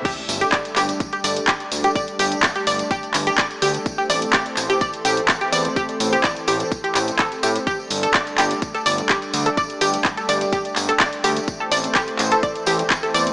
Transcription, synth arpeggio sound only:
\new Staff \with { instrumentName = "Synth arpeggio sound" } { \time 4/4 \key a \phrygian \tempo 4 = 126 <g' g''>16 r8 <g' g''>16 <d'' d'''>16 r16 <g' g''>16 r8 <g' g''>16 <d'' d'''>16 r16 <g' g''>16 r8 <g' g''>16 | <d'' d'''>16 r16 <g' g''>16 r8 <g' g''>16 <d'' d'''>16 r16 <g' g''>16 r8 <g' g''>16 <d'' d'''>16 r16 <g' g''>16 r16 | r16 <g' g''>16 <d'' d'''>16 r16 <g' g''>16 r8 <g' g''>16 <d'' d'''>16 r16 <g' g''>16 r8 <g' g''>16 <d'' d'''>16 r16 | <g' g''>16 r8 <g' g''>16 <d'' d'''>16 r16 <g' g''>16 r8 <g' g''>16 <g' g''>16 r16 <a' a''>16 r16 <g' g''>16 r16 |
<g' g''>16 r8 <a' a''>16 <d'' d'''>16 r16 <g' g''>16 r8 <a' a''>16 <d'' d'''>16 r16 <g' g''>16 r8 <a' a''>16 | <d'' d'''>16 r16 <g' g''>16 r8 <a' a''>16 <d'' d'''>16 r16 <g' g''>16 r8 <a' a''>16 <d'' d'''>16 r16 <g' g''>16 r16 | r16 <a' a''>16 <d'' d'''>16 r16 <g' g''>16 r8 <a' a''>16 <d'' d'''>16 r16 <g' g''>16 r8 <a' a''>16 <d'' d'''>16 r16 | }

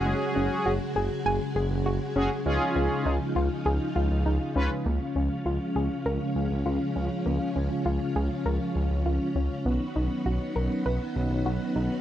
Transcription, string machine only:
\new Staff \with { instrumentName = "String machine" } { \clef bass \time 4/4 \key des \mixolydian \tempo 4 = 100 << { <ges ges' aes'>1 | <f ees' f'>1 | <f des' f'>1~ | <f des' f'>1 |
<ges ces' ges'>1 | } \\ { <des aes>1~ | <des aes>1 | <des aes>1~ | <des aes>1 |
ees1 | } >> }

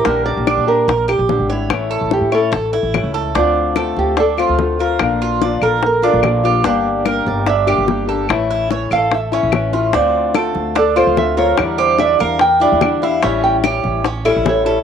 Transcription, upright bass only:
\new Staff \with { instrumentName = "Upright bass" } { \clef bass \time 4/4 \key d \minor \tempo 4 = 146 bes,,8. bes,,8 bes,8. bes,,8. bes,,8 gis,,8. | a,,8. a,,8 a,8. a,,8. a,,8 cis,8. | d,4. d,4~ d,16 d,4~ d,16 | bes,,4. bes,,4~ bes,,16 bes,,4~ bes,,16 |
g,,4. g,,4~ g,,16 g,,4~ g,,16 | a,,4. a,,4~ a,,16 a,,4~ a,,16 | d,4. d,4~ d,16 d,4~ d,16 | e,4. e,4~ e,16 e,4~ e,16 |
a,,4. a,,4~ a,,16 a,,4~ a,,16 | }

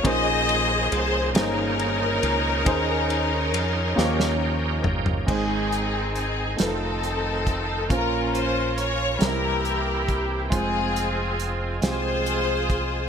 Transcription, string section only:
\new Staff \with { instrumentName = "String section" } { \time 6/8 \key aes \major \tempo 4. = 46 << { ees''4 c''8 bes'4.~ | bes'2~ bes'8 r8 | aes'4 aes'8 a'4. | bes'8 c''8 des''8 bes'4 r8 |
aes'4 r8 c''4. | } \\ { <aes' c''>4. <des' ees'>4.~ | <des' ees'>2~ <des' ees'>8 r8 | <c' ees'>4. <c' ees'>4. | <des' f'>4. <e' g'>4. |
<c' f'>4. <f' aes'>4. | } >> }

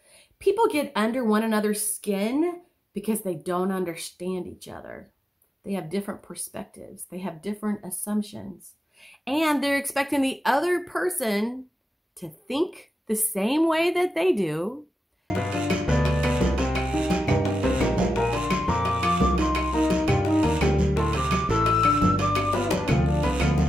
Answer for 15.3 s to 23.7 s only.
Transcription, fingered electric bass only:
\new Staff \with { instrumentName = "Fingered electric bass" } { \clef bass \time 4/4 \key c \minor \tempo 4 = 171 g,4. d,4. c,4~ | c,4. g,4 c,8 bes,,4~ | bes,,4. f,4. c,4~ | c,4. g,4 ees,8 d,4~ |
d,4. a,,4. g,,4~ | g,,4. d,4 c,8 d,4 | }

